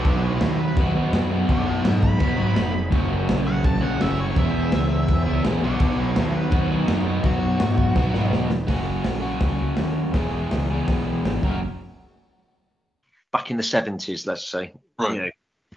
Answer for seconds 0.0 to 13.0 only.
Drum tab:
CC |x-x-x-x-|x-x-x-x-|x-x-x-x-|x-x-x-x-|
HH |--------|--------|--------|--------|
SD |--o---o-|--o---o-|--o---o-|--o---o-|
BD |o---o---|o--oo---|o---o---|o---o---|

CC |x-x-x-x-|x-x-----|--------|-------x|
HH |--------|--------|o-o-o-o-|o-o-o-o-|
SD |--o---o-|--o-oooo|o-o-o-o-|o-o-o-o-|
BD |o---o---|o--oo---|o---o---|o---o--o|

CC |--------|
HH |--------|
SD |--------|
BD |--------|